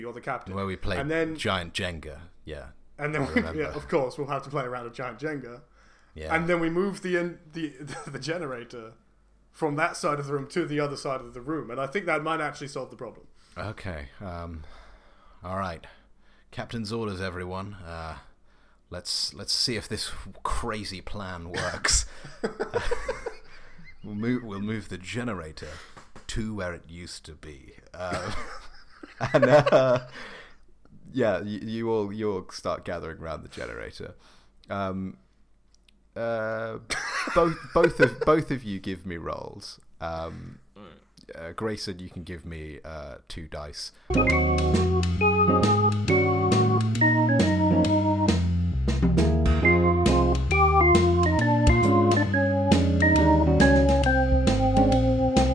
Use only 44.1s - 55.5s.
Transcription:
44.14 G#1 F#3 C4 D#4 G#4, ride
44.27 D#2 F4, ride
44.33 F#4
44.58 ride
44.72 F2, snare, hi-hat pedal
45.03 ride
45.17 F#2 G#4
45.48 F#3 C4 D#4
45.62 G#2, snare, hi-hat pedal, ride
45.92 ride
46.07 G2 D#3 G3 C#4 F#4, ride
46.52 A2, snare, hi-hat pedal, ride
46.80 ride
46.95 A#2, ride
47.01 D#4
47.29 C#4
47.39 F#2 D#4, snare, hi-hat pedal, ride
47.71 F3 A#3 C#4
47.84 G2, ride
48.28 F2, snare, hi-hat pedal, ride
48.73 C2
48.88 snare
49.02 mid tom
49.17 D#2 A#3 E4 G#4, snare, hi-hat pedal
49.45 kick, crash
49.61 F2 F3 C4 D#4 F4 G#4
50.05 C2 F3 C4 D#4 G#4, snare, hi-hat pedal, ride
50.35 ride
50.49 D#2 G4, ride
50.81 F4
50.93 F2, snare, hi-hat pedal, ride
51.23 D#4, ride
51.38 A#2 D4, ride
51.67 F4, kick, ride
51.83 G#2 G#3 C#4 D4, hi-hat pedal
52.11 snare, ride
52.17 D4
52.27 G2
52.34 C#4
52.71 F2 G#3 C#4 D4, snare, hi-hat pedal, ride
53.00 D#4, ride
53.15 D#2 E3 G#3 D4, ride
53.19 G4
53.46 D#3 G3 C#4 F#4
53.59 C#2 C#4, snare, hi-hat pedal, ride
53.75 snare
53.89 snare, ride
54.02 C2 C4, ride
54.32 kick
54.47 G#1, snare, hi-hat pedal, ride
54.76 G#3 C#4 D4, ride
54.91 A#1, ride
55.20 A#1
55.36 C2, snare, hi-hat pedal, ride

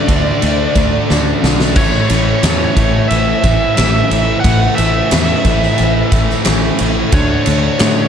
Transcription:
Already playing: D3 A3 D4 D5
0.08 D2 D3 A3 D4, kick, ride
0.41 D2 D3 A3 D4, ride
0.75 D2 D3 A3 D4, kick, ride
1.09 D2 D3 A3 D4, snare
1.42 B1 D3 A3 D4, snare
1.60 snare
1.76 A1 A2 E3 A3 C#5, kick, crash
2.10 A1 A2 E3 A3, ride
2.43 E2 A2 E3 A3, snare, ride
2.76 A1 A2 E3 A3, kick, ride
3.08 A1 A2 E3 A3 E5, ride
3.44 A1 A2 E3 A3, kick, ride
3.75 A1 A2 E3 A3 E5, snare, ride
4.11 A1 A2 E3 A3, ride
4.40 F#5
4.44 A1 A2 E3 A3, kick, ride
4.75 A1 A2 E3 A3 E5, ride
5.10 E2 A2 E3 A3, snare, ride
5.45 A1 A2 E3 A3, kick, ride
5.63 snare
5.78 A1 A2 E3 A3, ride
6.12 A1 A2 E3 A3, kick, ride
6.30 snare
6.45 A1 A2 E3 A3, snare, ride
6.79 A1 A2 E3 A3, ride
7.12 D2 D3 A3 D4 C#5, kick, ride
7.46 D2 D3 A3 D4, ride
7.79 A2 D3 A3 D4, snare, ride

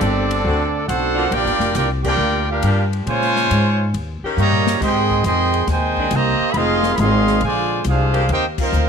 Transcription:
Already playing: D#3 G3 A3 C4 D4 G4 A4 D5
0.01 G1, hi-hat pedal, ride
0.31 ride
0.44 D2 D3 A3 C4 F#4, kick
0.86 B1 A3 C4 D4 F#4 A4 C5 F#5, kick, hi-hat pedal, ride
1.15 F3 A#3 D4 F4
1.30 A#1 A#3 D4 F4 G4 A#4 D5 G5, kick, ride
1.45 G1, snare
1.59 F1, snare
1.74 C2 A#3 D4 F4 G4 A#4 D5 G5, kick, snare, hi-hat pedal, ride
2.03 F3 A#3 D4 F4 G4 A#4 D5 G5, kick, crash
2.17 D2
2.49 A#3 D4 F4 G4 A#4 F5
2.62 G2 F3 A#3 D4 G4, kick, hi-hat pedal, ride
2.93 ride
3.06 A#2 C#3 F3 G#3 F4 C5 C#5 G#5, kick, ride
3.22 snare
3.36 snare
3.50 G#2, kick, hi-hat pedal, ride
3.94 D#2, kick, ride
4.23 D#3 A#3 C#4 G4, muted upright bass stroke
4.37 G2 C#3 G3 A#3 G4 C#5 D#5 A#5, hi-hat pedal
4.52 mid tom
4.67 snare
4.80 G#2 D#3 G#3 C4 G4 G#4 D#5 G5 C6, kick, snare, crash
5.10 kick
5.24 F2 D#3 G#3 C4 G#4 D#5 G5 C6, hi-hat pedal, ride
5.54 ride
5.67 D#2 C3 D#3 G#3, kick, snare, ride
5.71 D#4 C5 G5 G#5
5.97 D#3 G#3 C4 D4, kick
6.11 C2 A#3 G4 C5 D#5 A#5, hi-hat pedal, ride
6.40 muted upright bass stroke
6.51 F1 G#3 B5, kick, ride
6.55 D#3 G#3 C4 F4 G#4 D#5 F5 C6
6.83 snare
6.95 G#1 B5, kick, hi-hat pedal, ride
6.99 D#3 G#3 C4 G#4 D#5 F5 C6
7.27 snare
7.41 A#1 D3 F3 G#3 F4 C5 D5 G#5, kick, ride
7.84 C2 G#3 D4 F4, kick, hi-hat pedal, ride
7.89 D4 G#4 C5 F5
8.13 D#3 A#3 C4 G4, ride
8.29 D#2 A#3 C4 D#4 G4 A#4 C5 G5, ride
8.58 A#3 C4 D#4 F4 A#4 C5 F5, kick, crash
8.72 D2, hi-hat pedal

